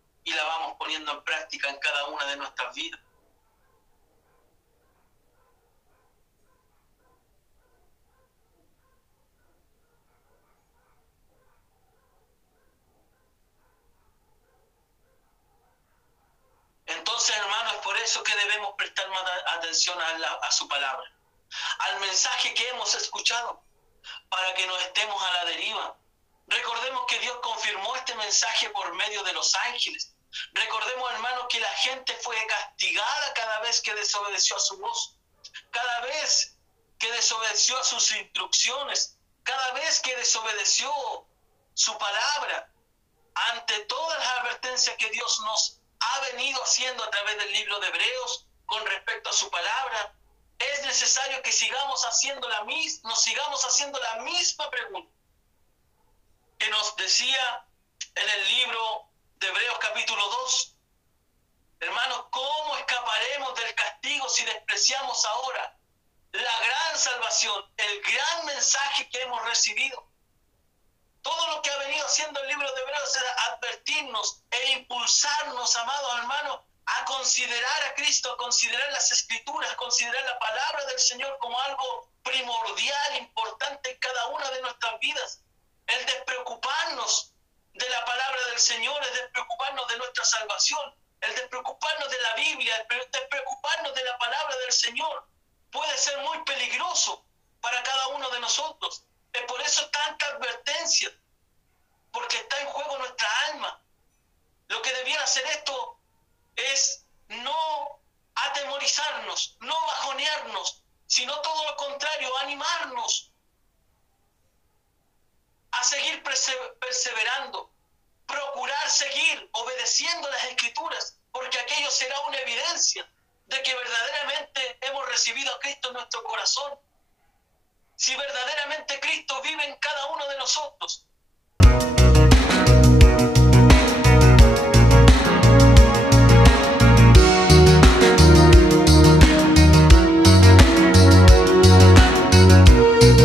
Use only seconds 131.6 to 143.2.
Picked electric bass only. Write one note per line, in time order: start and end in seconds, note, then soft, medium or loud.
131.98 132.13 B1 medium
132.15 132.30 B1 medium
132.67 132.82 B1 medium
132.84 132.99 B1 medium
133.36 133.51 B1 medium
133.53 133.68 B1 medium
134.05 134.19 B1 medium
134.22 134.37 B1 medium
134.74 134.88 A#1 medium
134.91 135.06 A#1 medium
135.43 135.57 A#1 loud
135.60 135.75 A#1 medium
136.12 136.26 A#1 medium
136.29 136.44 A#1 medium
136.80 136.95 A#1 medium
136.98 137.13 A#1 medium
137.49 137.64 D#2 medium
137.67 137.81 D#2 medium
138.18 138.33 D#2 medium
138.35 138.50 D#2 medium
138.87 139.02 D#2 medium
139.05 139.19 D#2 medium
139.56 139.71 D#2 medium
139.73 139.88 D#2 medium
140.25 140.40 F#2 medium
140.42 140.57 F#2 medium
140.94 141.09 F#2 medium
141.12 141.26 F#2 medium
141.63 141.78 F#2 medium
141.80 141.95 F#2 medium
142.32 142.47 F#2 medium
142.49 142.64 F#2 medium
143.01 143.16 B1 medium
143.18 143.24 B1 medium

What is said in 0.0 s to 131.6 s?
y la vamos poniendo en práctica en cada una de nuestras vidas. Entonces, hermanos, es por eso que debemos prestar más atención a, su palabra, al mensaje que hemos escuchado, para que no estemos a la deriva. Recordemos que Dios confirmó este mensaje por medio de los ángeles. Recordemos, hermanos, que la gente fue castigada cada vez que desobedeció a su voz, cada vez que desobedeció a sus instrucciones, cada vez que desobedeció su palabra, ante todas las advertencias que Dios nos ha venido haciendo a través del libro de Hebreos con respecto a su palabra, es necesario que sigamos haciendo la misma, nos sigamos haciendo la misma pregunta que nos decía en el libro de Hebreos capítulo 2. Hermanos, ¿cómo escaparemos del castigo si despreciamos ahora la gran salvación, el gran mensaje que hemos recibido? Todo lo que ha venido haciendo el libro de Hebreos es advertirnos e impulsarnos, amados hermanos, a considerar a Cristo, a considerar las escrituras, a considerar la palabra del Señor como algo primordial, importante en cada una de nuestras vidas. El despreocuparnos de la palabra del Señor, el despreocuparnos de nuestra salvación, el despreocuparnos de la Biblia, el despreocuparnos de la palabra del Señor, puede ser muy peligroso para cada uno de nosotros. Por eso tanta advertencia, porque está en juego nuestra alma. Lo que debiera hacer esto es no atemorizarnos, no bajonearnos, sino todo lo contrario, animarnos a seguir perseverando, procurar seguir obedeciendo las escrituras, porque aquello será una evidencia de que verdaderamente hemos recibido a Cristo en nuestro corazón si verdaderamente Cristo vive en cada uno de nosotros,